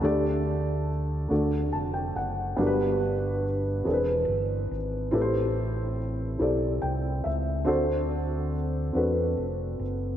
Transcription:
<<
  \new Staff \with { instrumentName = "Upright piano" } { \time 6/8 \key d \mixolydian \tempo 4. = 47 << { <e'' a''>16 r4. r16 a''16 g''16 fis''8 | r2. | r2 g''8 e''8 | r2. | } \\ { <a d' g' a' d''>4 r8 <a d' fis' a' d''>4 r8 | <b d' fis' g' bes' b'>4 r8 <c' d' e' gis' bes' b'>4 r8 | <c' e' g' a' b' c''>4 r8 <c' e' g' a' d''>4 r8 | <c' d' fis' a' c''>4 r8 <c' d' fis' a' b'>4 r8 | } >> }
  \new Staff \with { instrumentName = "Upright piano" } { \clef bass \time 6/8 \key d \mixolydian d4. d4. | g,4. e4. | a,4. r4. | d4. r4. | }
  \new Staff \with { instrumentName = "Fingered electric bass" } { \clef bass \time 6/8 \key d \mixolydian d,4. d,8 f,,8 fis,,8 | g,,4. e,,8 g,,8 gis,,8 | a,,4. b,,8 c,8 cis,8 | r4. e,8 f,,8 fis,,8 | }
>>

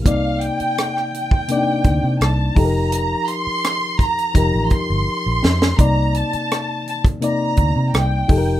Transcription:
<<
  \new Staff \with { instrumentName = "Violin section" } { \time 4/4 \key c \dorian \tempo 4 = 84 f''8 g''4 g''4. a''8 bes''8~ | bes''8 c'''4 bes''4 c'''4. | bes''8 a''4 a''8 bes''4 g''4 | }
  \new Staff \with { instrumentName = "Reed electric piano" } { \time 4/4 \key c \dorian <c bes ees' d''>4. r8 <c bes d' ees' d''>4. <f ees' g' a' bes'>8~ | <f ees' g' a' bes'>4 r4 <f ees' g' bes'>4. r8 | <c bes ees' d''>4. r8 <c bes ees' d''>4. <f ees' g' a' bes'>8 | }
  \new Staff \with { instrumentName = "Fingered electric bass" } { \clef bass \time 4/4 \key c \dorian c,8. r4. r16 d,16 c16 c,8 f,,8~ | f,,8 r4. f,,16 a,,16 r16 g,,16 r16 bes,,16 f,8 | c,8. r4. r16 d,16 c16 c,8 f,,8 | }
  \new DrumStaff \with { instrumentName = "Drums" } \drummode { \time 4/4 <hh bd>8 hh16 hh16 <hh ss>16 ss16 hh16 bd16 hh8 <hh bd>8 <hh ss>8 <hho bd>8 | hh8 hh8 <hh ss>8 <hh bd>16 hh16 <hh bd>8 <hh bd>8 r8 sn16 sn16 | <hh bd>8 hh16 hh16 <hh ss>8 hh16 <hh bd>16 hh8 <hh bd>8 <hh ss>8 <hho bd>8 | }
>>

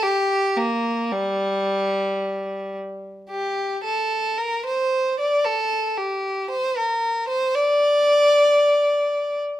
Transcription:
\new Staff \with { instrumentName = "Violin" } { \time 3/4 \key g \minor \tempo 4 = 57 g'8 bes8 g4. r8 | g'8 a'8 bes'16 c''8 d''16 a'8 g'8 | c''16 bes'8 c''16 d''4.~ d''16 r16 | }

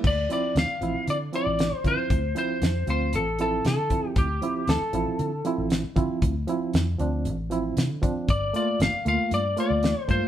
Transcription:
<<
  \new Staff \with { instrumentName = "Lead electric guitar" } { \time 4/4 \key d \minor \tempo 4 = 116 d''8 d''8 f''4 d''8 d''4 c''8~ | c''8 c''4 c''8 a'8 a'8 a'4 | g'4 a'2 r4 | r1 |
d''8 d''8 f''8 f''8 d''8 d''4 c''8 | }
  \new Staff \with { instrumentName = "Reed electric piano" } { \time 4/4 \key d \minor r8 <f c' e'>8 r8 <f c' e'>8 r8 <f c' e'>8 r8 <f c' e'>8 | r8 <f c' e'>8 r8 <f c' f'>8 r8 <f c' e'>8 r8 <f c' e'>8 | r8 <f c' e'>8 r8 <f c' e'>8 r8 <f c' e'>8 r8 <f c' e'>8 | r8 <f c' e'>8 r8 <f c' d'>8 r8 <f c' e'>8 r8 <f c' d'>8 |
r8 <a bes f'>8 r8 <a bes f'>8 r8 <a bes f'>8 r8 <a bes f'>8 | }
  \new Staff \with { instrumentName = "Fingered electric bass" } { \clef bass \time 4/4 \key d \minor d,8 r8 d,16 r16 a,,16 r16 d8 r16 a,,8 r16 d16 r16 | d,8 r8 f,8 d,8 a,,4 c16 d8 r16 | d,8 r8 d,16 r16 a,,16 r16 d8 r16 a,,8 r16 d16 r16 | d,8 r8 f,8 d,8 a,,4 c16 d8 r16 |
g,,8 r8 g,,16 r16 d,16 r16 g,8 r16 d,8 r16 g,16 r16 | }
  \new DrumStaff \with { instrumentName = "Drums" } \drummode { \time 4/4 <cymc bd>8 hh8 <hh sn>8 hh8 hh8 hh8 <hh sn>8 <hh bd>8 | <hh bd>8 hh8 <hh sn>8 hh8 hh8 hh8 <hh sn>8 <hh bd>8 | <hh bd>8 hh8 <hh sn>8 hh8 hh8 hh8 <hh sn>8 <hh bd>8 | <hh bd>8 hh8 <hh sn>8 hh8 hh8 hh8 <hh sn>8 <hh bd>8 |
<hh bd>8 hh8 <hh sn>8 hh8 hh8 hh8 <hh sn>8 <hh bd>8 | }
>>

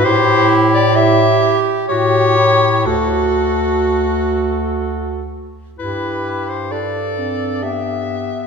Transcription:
<<
  \new Staff \with { instrumentName = "Soprano saxophone" } { \time 3/4 \key g \major \tempo 4 = 64 c''8. d''16 e''8. r16 cis''4 | a'2~ a'8 r8 | b'8. c''16 d''4 e''4 | }
  \new Staff \with { instrumentName = "Alto saxophone" } { \time 3/4 \key g \major g'4 g'4 g'4 | fis'2~ fis'8 r8 | g'4 a'4 g'4 | }
  \new Staff \with { instrumentName = "Clarinet" } { \time 3/4 \key g \major e'4. r8 fis'8 e'8 | fis'2~ fis'8 r8 | e'4 d'8 c'8 b4 | }
  \new Staff \with { instrumentName = "Bass clarinet" } { \clef bass \time 3/4 \key g \major a,2 a,4 | d,2~ d,8 r8 | g,2. | }
>>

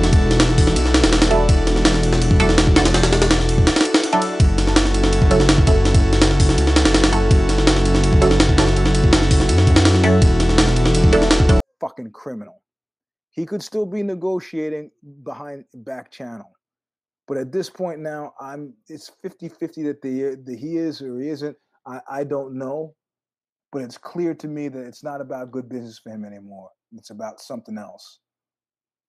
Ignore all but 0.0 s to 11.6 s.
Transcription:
<<
  \new Staff \with { instrumentName = "Analog synth pad" } { \time 4/4 \key fis \minor \tempo 4 = 165 << { <d' a'>1~ | <d' a'>1~ | <d' a'>1 | <cis' a'>1~ |
<cis' a'>1~ | <cis' a'>1~ | <cis' a'>1 | <d' a'>1 | } \\ { <e' fis'>1~ | <e' fis'>1~ | <e' fis'>1 | <e' fis'>1~ |
<e' fis'>1~ | <e' fis'>1~ | <e' fis'>1~ | <e' fis'>1 | } >> }
  \new Staff \with { instrumentName = "Synth stab" } { \time 4/4 \key fis \minor r2. r8 <fis d' e' a'>8 | r2 r8 <fis d' e' a'>4 <fis d' e' a'>16 r16 | r2. r16 <fis d' e' a'>8. | r2 r8 <fis cis' e' a'>4 <fis cis' e' a'>16 r16 |
r2. r8 <fis cis' e' a'>8 | r2 r8 <fis cis' e' a'>4 <fis cis' e' a'>16 r16 | r2. r8 <fis cis' e' a'>8 | r2 r8 <fis d' e' a'>4 <fis d' e' a'>16 r16 | }
  \new Staff \with { instrumentName = "Detuned saw bass" } { \clef bass \time 4/4 \key fis \minor e,,2 b,,8. e,,4~ e,,16 | e,,1 | e,,2 r2 | fis,,1 |
fis,,2 cis,8. fis,,4~ fis,,16 | fis,,1 | fis,,2 fis,2 | e,,1 | }
  \new DrumStaff \with { instrumentName = "Drums" } \drummode { \time 4/4 <cymr sn>16 <bd cymr>8 <cymr sn>16 <cymr sn>16 sn16 <hho bd>16 sn16 cymr16 sn16 <cymr sn>16 <cymr sn>16 <cymr sn>16 <cymr sn>16 cymr8 | <bd cymr>8 <cymr sn>16 sn16 <cymr sn>16 sn16 cymr16 sn16 cymr16 bd16 cymr16 sn16 <cymr sn>16 bd16 <cymr sn>16 <cymr sn>16 | <cymr sn>16 <cymr sn>16 <cymr sn>16 <cymr sn>16 <cymr sn>16 sn16 cymr16 bd16 <cymr sn>16 <cymr sn>32 <cymr sn>32 cymr16 sn16 cymr16 cymr16 cymr8 | <bd cymr>8 <cymr sn>16 sn16 <cymr sn>16 sn16 cymr16 sn16 cymr16 bd16 cymr16 sn16 <cymr sn>16 bd16 <bd cymr>8 |
<cymr sn>16 <bd cymr>8 <cymr sn>16 <cymr sn>16 sn16 <hho bd>16 sn16 cymr16 sn16 <cymr sn>16 <cymr sn>16 <cymr sn>16 <cymr sn>16 cymr8 | <bd cymr>8 <cymr sn>16 sn16 <cymr sn>16 sn16 cymr16 sn16 cymr16 bd16 cymr16 sn16 <cymr sn>16 bd16 <cymr sn>16 sn16 | cymr16 sn16 cymr16 bd16 <cymr sn>16 sn16 <hho bd>16 sn16 cymr16 sn16 <bd cymr>16 sn16 <cymr sn>16 sn16 cymr8 | <bd cymr>8 <cymr sn>16 sn16 <cymr sn>16 sn16 cymr16 sn16 cymr16 bd16 cymr16 sn16 <cymr sn>16 bd16 <bd cymr>8 | }
>>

